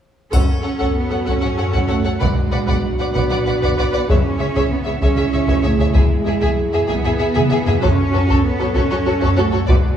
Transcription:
0.32 double bass section F#2, cello section C#4, french horn section F#4 A4, viola section A4, violin section C#5 F#5, taiko, triangle
0.63 double bass section F#2, viola section A4, violin section C#5 F#5
0.79 double bass section F#2, viola section A4, violin section C#5 F#5, taiko
0.96 cello section B3
1.10 double bass section F#2, viola section A4, violin section C#5 F#5
1.26 double bass section F#2, cello section C#4, viola section A4, violin section C#5 F#5, taiko
1.41 double bass section F#2, viola section A4, violin section C#5 F#5
1.57 double bass section F#2, viola section A4, violin section C#5 F#5
1.73 double bass section F#2, viola section A4, violin section C#5 F#5, taiko
1.88 double bass section F#2, cello section A3, viola section A4, violin section C#5 F#5
2.04 double bass section F#2, viola section A4, violin section C#5 F#5
2.19 double bass section B1, cello section G#3, french horn section D4 F#4, viola section B4, violin section D5 F#5, taiko
2.51 double bass section B1, viola section B4, violin section D5 F#5
2.67 double bass section B1, viola section B4, violin section D5 F#5, taiko
2.85 cello section F#3
2.99 double bass section B1, viola section B4, violin section D5 F#5
3.14 double bass section B1, cello section B3, viola section B4, violin section D5 F#5, taiko
3.29 double bass section B1, viola section B4, violin section D5 F#5
3.46 double bass section B1, viola section B4, violin section D5 F#5
3.62 double bass section B1, viola section B4, violin section D5 F#5, taiko
3.77 double bass section B1, viola section B4, violin section D5 F#5
3.93 double bass section B1, viola section B4, violin section D5 F#5
4.09 double bass section C#2, cello section C#4, french horn section E4 G#4, viola section G#4, violin section C#5 E5, taiko
4.39 double bass section C#2, viola section G#4, violin section C#5 E5
4.55 double bass section C#2, viola section G#4, violin section C#5 E5, taiko
4.71 cello section B3
4.85 double bass section C#2, viola section G#4, violin section C#5 E5
5.01 double bass section C#2, cello section C#4, viola section G#4, violin section C#5 E5, taiko
5.16 double bass section C#2, viola section G#4, violin section C#5 E5
5.32 double bass section C#2, viola section G#4, violin section C#5 E5
5.47 double bass section C#2, viola section G#4, violin section C#5 E5, taiko
5.62 double bass section C#2, cello section A3, viola section G#4, violin section C#5 E5
5.78 double bass section C#2, viola section G#4, violin section C#5 E5
5.94 double bass section E2, cello section G#3, viola section G#4, violin section G#4 E5, taiko
6.25 double bass section E2, viola section G#4, violin section G#4 E5
6.41 double bass section E2, viola section G#4, violin section G#4 E5, taiko
6.58 cello section F#3
6.73 double bass section E2, violin section G#4 E5, viola section G#4
6.88 double bass section E2, cello section B3, violin section G#4 E5, viola section G#4, taiko
7.04 double bass section E2, violin section G#4 E5, viola section G#4
7.18 double bass section E2, violin section G#4 E5, viola section G#4
7.34 double bass section E2, violin section G#4 E5, viola section G#4, taiko mid
7.50 double bass section E2, viola section G#4, violin section G#4 E5, taiko mid
7.65 double bass section E2, viola section G#4, violin section G#4 E5, taiko low
7.81 double bass section F#2, cello section C#4, viola section F#4, violin section A4 C#5, french horn section A4 C#5, taiko
8.12 double bass section F#2, viola section F#4, violin section A4 C#5
8.28 double bass section F#2, viola section F#4, violin section A4 C#5, taiko
8.45 cello section B3
8.59 double bass section F#2, viola section F#4, violin section A4 C#5
8.75 double bass section F#2, cello section C#4, viola section F#4, violin section A4 C#5, taiko
8.90 double bass section F#2, viola section F#4, violin section A4 C#5
9.06 double bass section F#2, viola section F#4, violin section A4 C#5
9.20 double bass section F#2, viola section F#4, violin section A4 C#5, taiko
9.36 double bass section F#2, cello section A3, viola section F#4, violin section A4 C#5
9.52 double bass section F#2, viola section F#4, violin section A4 C#5
9.67 double bass section B1, cello section G#3, viola section F#4, french horn section F#4 D5, violin section B4 D5, taiko

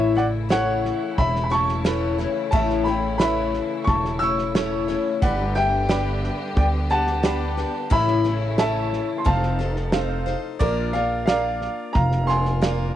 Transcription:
Already playing: upright bass A1, steel-string acoustic guitar A2 E3 A3 C#4 E4 C#5, string section C#3 E3 A3 E4, upright piano C#5 E5
0.15 steel-string acoustic guitar A3 E4, upright piano D5 F#5, snare
0.49 steel-string acoustic guitar A3 C#4 E4 C#5, honky-tonk piano E4 A4 C#5, upright piano C#5 F#5, snare, hi-hat pedal
0.85 snare
1.18 upright bass E1, upright piano E5 B5, kick, snare
1.35 snare
1.44 upright piano B5
1.50 steel-string acoustic guitar A3 C#4 E4 C#5, upright piano A5 C#6, snare
1.68 snare
1.84 steel-string acoustic guitar A3 C#4 E4 C#5, honky-tonk piano E4 A4 B4, snare, hi-hat pedal
2.18 steel-string acoustic guitar A3 C#4 E4 C#5, snare
2.51 upright bass A1, steel-string acoustic guitar A2 E3 A3 C#4 E4 C#5, upright piano E5 A5, kick, snare
2.70 snare
2.84 steel-string acoustic guitar A3 C#4 E4 C#5, upright piano G5 B5, snare
3.18 steel-string acoustic guitar A3 C#4 E4 C#5, honky-tonk piano E4 A4 B4, upright piano E5 B5, snare, hi-hat pedal
3.54 snare
3.84 upright bass E1, upright piano A5 C#6, kick, snare
4.05 snare
4.19 steel-string acoustic guitar A3 C#4 E4 C#5, upright piano C#6 E6, snare
4.38 snare
4.55 steel-string acoustic guitar A3 C#4 E4 C#5, honky-tonk piano E4 A4 C#5, snare, hi-hat pedal
4.88 steel-string acoustic guitar A3 C#4 E4 C#5, snare
5.21 upright bass G1, string section D3 G3 B3 G4, steel-string acoustic guitar G3 D4 G4 B4, upright piano D5 F#5, kick, snare
5.55 steel-string acoustic guitar D4 G4 B4, upright piano E5 G5, snare
5.89 steel-string acoustic guitar G3 D4 G4 B4, honky-tonk piano G4 B4 D5, snare, hi-hat pedal
6.24 snare
6.57 upright bass D2, upright piano D5 G5, kick, snare
6.90 steel-string acoustic guitar D4 G4 B4, upright piano F#5 A5, snare
7.07 snare
7.23 steel-string acoustic guitar G3 D4 G4 B4, honky-tonk piano G4 B4 D5, snare, hi-hat pedal
7.57 steel-string acoustic guitar D4 G4 B4, snare
7.90 upright bass A1, steel-string acoustic guitar A2 E3 A3 C#4 E4 C#5, string section C#3 E3 A3 E4, upright piano E5 B5, kick, snare
8.08 snare
8.24 steel-string acoustic guitar A3 C#4 E4 C#5, snare
8.58 steel-string acoustic guitar A3 C#4 E4 C#5, honky-tonk piano A4 C#5 E5, upright piano E5 A5, snare, hi-hat pedal
8.93 snare
9.18 upright piano C6
9.24 upright bass F1, string section C3 F3 D#4, steel-string acoustic guitar F3 C4 D#4 A4 C5, upright piano F5 A5, kick, snare
9.43 snare
9.59 steel-string acoustic guitar D#4 A4 C5, snare
9.76 snare
9.92 steel-string acoustic guitar C4 D#4 A4 C5, honky-tonk piano A4 C5 F5, snare, hi-hat pedal
10.26 steel-string acoustic guitar D#4 A4 C5, snare
10.59 upright bass A#1, steel-string acoustic guitar A#2 F3 A#3 D4 F4 A#4, upright piano A#4 D5, kick, snare
10.93 steel-string acoustic guitar A#3 D4 F4 A#4, upright piano D5 F5, snare
11.26 steel-string acoustic guitar A#3 D4 F4 A#4, honky-tonk piano A#4 D5 F5, upright piano D5 F5, snare, hi-hat pedal
11.61 snare
11.93 upright bass F1, upright piano F5 A#5, kick, snare
12.11 snare
12.27 steel-string acoustic guitar A#3 D4 F4 A#4, upright piano G#5 C6, snare
12.45 snare
12.62 steel-string acoustic guitar A#3 D4 F4 A#4, honky-tonk piano A#4 D5 F5, snare, hi-hat pedal

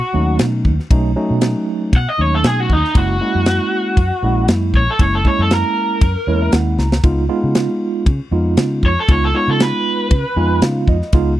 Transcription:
Already playing: overdriven electric guitar F#4
0.13 fingered electric bass D#2, tine electric piano F#3 A3 C#4 D#4
0.39 fingered electric bass B2, snare, ride bell
0.65 fingered electric bass D#2, kick
0.80 snare
0.91 fingered electric bass B1, tine electric piano F#3 A3 C#4 D#4, kick, ride bell
1.16 tine electric piano F#3 A3 C#4 D#4
1.30 fingered electric bass B2
1.41 snare, ride bell
1.93 fingered electric bass B2, overdriven electric guitar F#5, kick, ride bell
2.10 overdriven electric guitar D#5
2.18 fingered electric bass D#2, tine electric piano F#3 A3 C#4 D#4, overdriven electric guitar C#5
2.35 overdriven electric guitar A4
2.44 fingered electric bass B2, overdriven electric guitar G#4, snare, ride bell
2.60 overdriven electric guitar F#4
2.69 fingered electric bass D#2, overdriven electric guitar D#4, kick
2.84 snare
2.95 fingered electric bass F#1, tine electric piano G#3 A#3 C#4 E4, overdriven electric guitar F#4, kick, ride bell
3.21 tine electric piano G#3 A#3 C#4 E4
3.35 fingered electric bass F#2
3.46 snare, ride bell
3.97 fingered electric bass F#2, kick, ride bell
4.23 fingered electric bass A#1, tine electric piano G#3 A#3 C#4 E4
4.48 fingered electric bass F#2, snare, ride bell
4.74 fingered electric bass A#1, overdriven electric guitar C#5, kick
4.91 overdriven electric guitar A4
4.99 fingered electric bass F#1, tine electric piano G#3 A#3 C#4 E4, overdriven electric guitar C#5, kick, ride bell
5.15 overdriven electric guitar A4
5.25 tine electric piano G#3 A#3 C#4 E4, overdriven electric guitar C#5, kick
5.39 fingered electric bass F#2, overdriven electric guitar A4
5.51 overdriven electric guitar A#4, snare, ride bell
6.01 fingered electric bass F#2, kick, ride bell
6.27 fingered electric bass E2, tine electric piano G#3 A#3 C#4 E4 C#5
6.42 tine electric piano E5
6.52 fingered electric bass D#2, tine electric piano F#5, snare, ride bell
6.78 fingered electric bass C#2, tine electric piano A#5, snare
6.92 snare
7.04 fingered electric bass C#2, tine electric piano G#3 B3 D#4 F4, kick, ride bell
7.29 tine electric piano G#3 B3 D#4 F4
7.44 fingered electric bass C#3
7.55 snare, ride bell
8.06 fingered electric bass C#3, kick, ride bell
8.31 fingered electric bass F2, tine electric piano G#3 B3 D#4 F4
8.57 fingered electric bass C#3, snare, ride bell
8.83 fingered electric bass F2, overdriven electric guitar C#5, kick
9.00 overdriven electric guitar A4
9.08 fingered electric bass C#2, tine electric piano G#3 B3 D#4 F4, overdriven electric guitar C#5, kick, ride bell
9.25 overdriven electric guitar A4
9.34 tine electric piano G#3 B3 D#4 F4, overdriven electric guitar C#5
9.48 fingered electric bass C#3, overdriven electric guitar A4
9.60 overdriven electric guitar B4, snare, ride bell
10.11 fingered electric bass C#3, kick, ride bell
10.36 fingered electric bass F2, tine electric piano G#3 B3 D#4 F4 G#5
10.62 fingered electric bass C#3, tine electric piano F5, snare, ride bell
10.88 fingered electric bass F2, tine electric piano D#5, kick
11.02 snare
11.13 fingered electric bass C#2, tine electric piano G#3 B3 D#4 F4, kick, ride bell

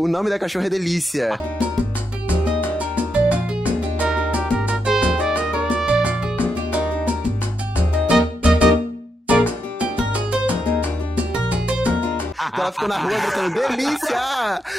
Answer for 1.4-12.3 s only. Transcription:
Already playing: upright bass D#2, cuban tres D#4
1.44 steel-string acoustic guitar G3 D4 G4, high conga
1.60 steel-string acoustic guitar D#3 G3 D4 G4, cuban tres A#4, high bongo, high conga, maracas
1.78 upright bass G#1, high bongo, high conga, maracas
1.95 muted steel-string acoustic guitar stroke, high bongo, high conga, maracas
2.11 cuban tres G4, high bongo, high conga
2.28 upright bass D#2, steel-string acoustic guitar G3 C4 D#4 G#4, high bongo, low bongo, high conga, maracas
2.45 steel-string acoustic guitar G3 C4 D#4 G#4, cuban tres D#5, high bongo, high conga, maracas
2.63 steel-string acoustic guitar D#3 G3 D4 G4, high bongo, high conga, maracas
2.80 steel-string acoustic guitar G3 D4 G4, cuban tres A#4, high bongo, high conga, maracas
2.97 steel-string acoustic guitar D#3 G3 D4 G4, high bongo, high conga, maracas
3.14 upright bass A#1, cuban tres D4, high conga, maracas
3.31 cuban tres F4, muted steel-string acoustic guitar stroke, high bongo, high conga, low conga, maracas
3.48 cuban tres G#4, high bongo, high conga
3.65 upright bass D#2, steel-string acoustic guitar F3 G#3 D4 F4, high bongo, low bongo, high conga, maracas
3.82 steel-string acoustic guitar G#3 D4 F4, cuban tres G4, high bongo, high conga, maracas
3.99 steel-string acoustic guitar D#3 G3 D4 G4, cuban tres D#4, nylon-string guitar G4, trumpet A#4, high bongo, high conga, maracas
4.16 steel-string acoustic guitar G3 D4 G4, high conga
4.33 steel-string acoustic guitar D#3 G3 D4 G4, nylon-string guitar D#4, trumpet G4, cuban tres A#4, high bongo, high conga, maracas
4.51 upright bass G#1, nylon-string guitar G4, trumpet A#4, high bongo, high conga, maracas
4.68 nylon-string guitar G4, trumpet A#4, muted steel-string acoustic guitar stroke, high bongo, high conga, maracas
4.85 nylon-string guitar G#4, trumpet C5, cuban tres G5, high bongo, high conga, maracas
5.02 upright bass D#2, steel-string acoustic guitar G3 C4 D#4 G#4, high bongo, low bongo, high conga, maracas
5.18 steel-string acoustic guitar G3 C4 D#4 G#4, nylon-string guitar A#4, trumpet D5, cuban tres D#5, high bongo, maracas
5.35 steel-string acoustic guitar D#3 G3 D4 G4, nylon-string guitar A#4, trumpet D#5, high bongo, high conga, maracas
5.53 steel-string acoustic guitar G3 D4 G4, nylon-string guitar A#4, cuban tres A#4, trumpet D5, high bongo, high conga
5.69 steel-string acoustic guitar D#3 G3 D4 G4, high bongo, high conga, maracas
5.87 upright bass A#1, cuban tres D4, high conga, maracas
6.04 cuban tres F4, muted steel-string acoustic guitar stroke, high bongo, high conga, low conga, maracas
6.22 cuban tres G#4, high bongo, high conga, low conga
6.38 upright bass D#2, steel-string acoustic guitar F3 G#3 D4 F4, high bongo, low bongo, high conga, maracas
6.55 steel-string acoustic guitar G#3 D4 F4, cuban tres G4, high bongo, high conga, maracas
6.72 steel-string acoustic guitar D#3 G3 D4 G4, cuban tres D#4, high bongo, high conga, maracas
6.91 steel-string acoustic guitar G3 D4 G4, high conga
7.07 steel-string acoustic guitar D#3 G3 D4 G4, cuban tres A#4, high bongo, high conga, maracas
7.24 upright bass G#1, high bongo, high conga, maracas
7.41 muted steel-string acoustic guitar stroke, high bongo, high conga, maracas
7.59 cuban tres G4, high bongo, high conga, maracas
7.75 upright bass D#2, steel-string acoustic guitar G3 C4 D#4 G#4, high bongo, low bongo, high conga, maracas
7.93 steel-string acoustic guitar G3 C4 D#4 G#4, cuban tres D#5, high bongo, maracas
8.09 upright bass D#2, steel-string acoustic guitar A#3 D4 D#4, cuban tres D#4 G4 A#4, nylon-string guitar A#4 D5 D#5, trumpet D#5, low bongo, high conga, maracas
8.43 upright bass D#2, steel-string acoustic guitar A#3 D4 D#4, cuban tres D#4 G4 A#4, nylon-string guitar A#4 D5 D#5, trumpet D#5, low bongo, high conga, maracas
8.60 upright bass D#2, steel-string acoustic guitar A#3 D4 D#4, cuban tres D#4 G4 A#4, nylon-string guitar A#4 D5 D#5, trumpet D#5, low bongo, high conga, maracas
9.29 upright bass A#1, steel-string acoustic guitar A#3 D4 F4, cuban tres F4 G#4 A#4, nylon-string guitar G#4 A#4 D5, trumpet D5, low bongo, high conga, maracas
9.46 steel-string acoustic guitar D#3 G3 D4 G4, high bongo, maracas
9.63 steel-string acoustic guitar G3 D4 G4, high conga
9.80 steel-string acoustic guitar D#3 G3 D4 G4, cuban tres G4, high bongo, high conga, maracas
9.97 upright bass G#1, cuban tres A#4, high bongo, high conga, maracas
10.14 cuban tres G#4, muted steel-string acoustic guitar stroke, high bongo, high conga, maracas
10.32 cuban tres C5, high bongo, high conga, maracas
10.49 upright bass D#2, steel-string acoustic guitar G3 C4 D#4 G#4, cuban tres A#4, high bongo, low bongo, high conga, maracas
10.66 steel-string acoustic guitar G3 C4 D#4 G#4, high bongo, high conga, maracas
10.82 steel-string acoustic guitar D#3 G3 D4 G4, high bongo, high conga, maracas
11.00 steel-string acoustic guitar G3 D4 G4, high bongo, high conga
11.17 steel-string acoustic guitar D#3 G3 D4 G4, cuban tres G4, high bongo, high conga, maracas
11.34 upright bass A#1, cuban tres A#4, high conga, maracas
11.51 cuban tres G#4, muted steel-string acoustic guitar stroke, high bongo, high conga, low conga, maracas
11.68 cuban tres C5, high bongo, high conga, maracas
11.85 upright bass D#2, steel-string acoustic guitar F3 G#3 D4 F4, cuban tres A#4, high bongo, low bongo, high conga, maracas
12.02 steel-string acoustic guitar G#3 D4 F4, high bongo, high conga, maracas
12.19 steel-string acoustic guitar D#3 G3 D4 G4, high bongo, high conga, maracas

